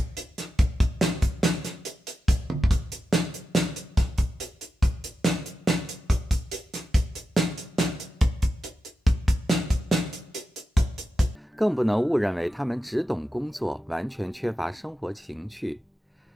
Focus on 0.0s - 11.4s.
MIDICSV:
0, 0, Header, 1, 2, 480
1, 0, Start_track
1, 0, Tempo, 423729
1, 673, Time_signature, 5, 2, 24, 8
1, 12862, End_track
2, 0, Start_track
2, 0, Title_t, "Drums"
2, 190, Note_on_c, 9, 42, 79
2, 303, Note_off_c, 9, 42, 0
2, 431, Note_on_c, 9, 38, 31
2, 431, Note_on_c, 9, 42, 54
2, 545, Note_off_c, 9, 38, 0
2, 545, Note_off_c, 9, 42, 0
2, 666, Note_on_c, 9, 42, 70
2, 669, Note_on_c, 9, 36, 101
2, 779, Note_off_c, 9, 42, 0
2, 782, Note_off_c, 9, 36, 0
2, 910, Note_on_c, 9, 36, 86
2, 910, Note_on_c, 9, 42, 72
2, 1023, Note_off_c, 9, 36, 0
2, 1023, Note_off_c, 9, 42, 0
2, 1146, Note_on_c, 9, 38, 118
2, 1146, Note_on_c, 9, 42, 86
2, 1259, Note_off_c, 9, 38, 0
2, 1259, Note_off_c, 9, 42, 0
2, 1384, Note_on_c, 9, 42, 60
2, 1386, Note_on_c, 9, 36, 77
2, 1497, Note_off_c, 9, 42, 0
2, 1499, Note_off_c, 9, 36, 0
2, 1621, Note_on_c, 9, 38, 118
2, 1621, Note_on_c, 9, 42, 85
2, 1734, Note_off_c, 9, 38, 0
2, 1734, Note_off_c, 9, 42, 0
2, 1864, Note_on_c, 9, 38, 33
2, 1864, Note_on_c, 9, 42, 59
2, 1977, Note_off_c, 9, 38, 0
2, 1977, Note_off_c, 9, 42, 0
2, 2097, Note_on_c, 9, 42, 79
2, 2210, Note_off_c, 9, 42, 0
2, 2344, Note_on_c, 9, 42, 71
2, 2457, Note_off_c, 9, 42, 0
2, 2586, Note_on_c, 9, 36, 104
2, 2589, Note_on_c, 9, 42, 89
2, 2700, Note_off_c, 9, 36, 0
2, 2703, Note_off_c, 9, 42, 0
2, 2831, Note_on_c, 9, 48, 56
2, 2944, Note_off_c, 9, 48, 0
2, 2986, Note_on_c, 9, 36, 75
2, 3067, Note_off_c, 9, 36, 0
2, 3067, Note_on_c, 9, 36, 83
2, 3070, Note_on_c, 9, 42, 75
2, 3180, Note_off_c, 9, 36, 0
2, 3183, Note_off_c, 9, 42, 0
2, 3306, Note_on_c, 9, 42, 59
2, 3419, Note_off_c, 9, 42, 0
2, 3541, Note_on_c, 9, 38, 98
2, 3541, Note_on_c, 9, 42, 78
2, 3654, Note_off_c, 9, 38, 0
2, 3654, Note_off_c, 9, 42, 0
2, 3784, Note_on_c, 9, 42, 52
2, 3898, Note_off_c, 9, 42, 0
2, 4020, Note_on_c, 9, 38, 99
2, 4020, Note_on_c, 9, 42, 78
2, 4133, Note_off_c, 9, 38, 0
2, 4133, Note_off_c, 9, 42, 0
2, 4261, Note_on_c, 9, 42, 53
2, 4375, Note_off_c, 9, 42, 0
2, 4500, Note_on_c, 9, 38, 29
2, 4500, Note_on_c, 9, 42, 59
2, 4502, Note_on_c, 9, 36, 86
2, 4614, Note_off_c, 9, 38, 0
2, 4614, Note_off_c, 9, 42, 0
2, 4615, Note_off_c, 9, 36, 0
2, 4732, Note_on_c, 9, 42, 56
2, 4740, Note_on_c, 9, 36, 72
2, 4845, Note_off_c, 9, 42, 0
2, 4853, Note_off_c, 9, 36, 0
2, 4986, Note_on_c, 9, 42, 71
2, 5099, Note_off_c, 9, 42, 0
2, 5223, Note_on_c, 9, 42, 46
2, 5337, Note_off_c, 9, 42, 0
2, 5466, Note_on_c, 9, 36, 91
2, 5466, Note_on_c, 9, 42, 65
2, 5579, Note_off_c, 9, 36, 0
2, 5579, Note_off_c, 9, 42, 0
2, 5709, Note_on_c, 9, 42, 61
2, 5822, Note_off_c, 9, 42, 0
2, 5942, Note_on_c, 9, 38, 100
2, 5942, Note_on_c, 9, 42, 79
2, 6055, Note_off_c, 9, 38, 0
2, 6055, Note_off_c, 9, 42, 0
2, 6184, Note_on_c, 9, 42, 54
2, 6297, Note_off_c, 9, 42, 0
2, 6427, Note_on_c, 9, 38, 99
2, 6427, Note_on_c, 9, 42, 76
2, 6540, Note_off_c, 9, 38, 0
2, 6540, Note_off_c, 9, 42, 0
2, 6671, Note_on_c, 9, 42, 61
2, 6784, Note_off_c, 9, 42, 0
2, 6908, Note_on_c, 9, 36, 80
2, 6913, Note_on_c, 9, 42, 73
2, 7021, Note_off_c, 9, 36, 0
2, 7026, Note_off_c, 9, 42, 0
2, 7147, Note_on_c, 9, 36, 67
2, 7148, Note_on_c, 9, 42, 64
2, 7260, Note_off_c, 9, 36, 0
2, 7261, Note_off_c, 9, 42, 0
2, 7380, Note_on_c, 9, 42, 76
2, 7493, Note_off_c, 9, 42, 0
2, 7631, Note_on_c, 9, 38, 31
2, 7631, Note_on_c, 9, 42, 54
2, 7744, Note_off_c, 9, 38, 0
2, 7744, Note_off_c, 9, 42, 0
2, 7866, Note_on_c, 9, 36, 88
2, 7867, Note_on_c, 9, 42, 78
2, 7980, Note_off_c, 9, 36, 0
2, 7980, Note_off_c, 9, 42, 0
2, 8104, Note_on_c, 9, 42, 60
2, 8217, Note_off_c, 9, 42, 0
2, 8343, Note_on_c, 9, 38, 98
2, 8343, Note_on_c, 9, 42, 78
2, 8456, Note_off_c, 9, 38, 0
2, 8456, Note_off_c, 9, 42, 0
2, 8582, Note_on_c, 9, 42, 51
2, 8695, Note_off_c, 9, 42, 0
2, 8817, Note_on_c, 9, 38, 97
2, 8817, Note_on_c, 9, 42, 72
2, 8931, Note_off_c, 9, 38, 0
2, 8931, Note_off_c, 9, 42, 0
2, 9061, Note_on_c, 9, 42, 51
2, 9174, Note_off_c, 9, 42, 0
2, 9299, Note_on_c, 9, 42, 63
2, 9305, Note_on_c, 9, 36, 102
2, 9412, Note_off_c, 9, 42, 0
2, 9418, Note_off_c, 9, 36, 0
2, 9540, Note_on_c, 9, 42, 54
2, 9547, Note_on_c, 9, 36, 68
2, 9653, Note_off_c, 9, 42, 0
2, 9660, Note_off_c, 9, 36, 0
2, 9783, Note_on_c, 9, 42, 70
2, 9896, Note_off_c, 9, 42, 0
2, 10024, Note_on_c, 9, 42, 47
2, 10138, Note_off_c, 9, 42, 0
2, 10270, Note_on_c, 9, 36, 104
2, 10271, Note_on_c, 9, 42, 65
2, 10384, Note_off_c, 9, 36, 0
2, 10384, Note_off_c, 9, 42, 0
2, 10513, Note_on_c, 9, 36, 81
2, 10514, Note_on_c, 9, 42, 61
2, 10626, Note_off_c, 9, 36, 0
2, 10627, Note_off_c, 9, 42, 0
2, 10756, Note_on_c, 9, 38, 111
2, 10756, Note_on_c, 9, 42, 84
2, 10869, Note_off_c, 9, 38, 0
2, 10869, Note_off_c, 9, 42, 0
2, 10992, Note_on_c, 9, 42, 62
2, 10993, Note_on_c, 9, 36, 72
2, 11106, Note_off_c, 9, 42, 0
2, 11107, Note_off_c, 9, 36, 0
2, 11230, Note_on_c, 9, 38, 101
2, 11230, Note_on_c, 9, 42, 80
2, 11343, Note_off_c, 9, 38, 0
2, 11343, Note_off_c, 9, 42, 0
2, 11473, Note_on_c, 9, 42, 51
2, 11586, Note_off_c, 9, 42, 0
2, 11719, Note_on_c, 9, 42, 70
2, 11832, Note_off_c, 9, 42, 0
2, 11962, Note_on_c, 9, 42, 59
2, 12076, Note_off_c, 9, 42, 0
2, 12198, Note_on_c, 9, 36, 95
2, 12198, Note_on_c, 9, 42, 77
2, 12311, Note_off_c, 9, 36, 0
2, 12311, Note_off_c, 9, 42, 0
2, 12438, Note_on_c, 9, 42, 55
2, 12552, Note_off_c, 9, 42, 0
2, 12678, Note_on_c, 9, 36, 80
2, 12679, Note_on_c, 9, 42, 73
2, 12792, Note_off_c, 9, 36, 0
2, 12792, Note_off_c, 9, 42, 0
2, 12862, End_track
0, 0, End_of_file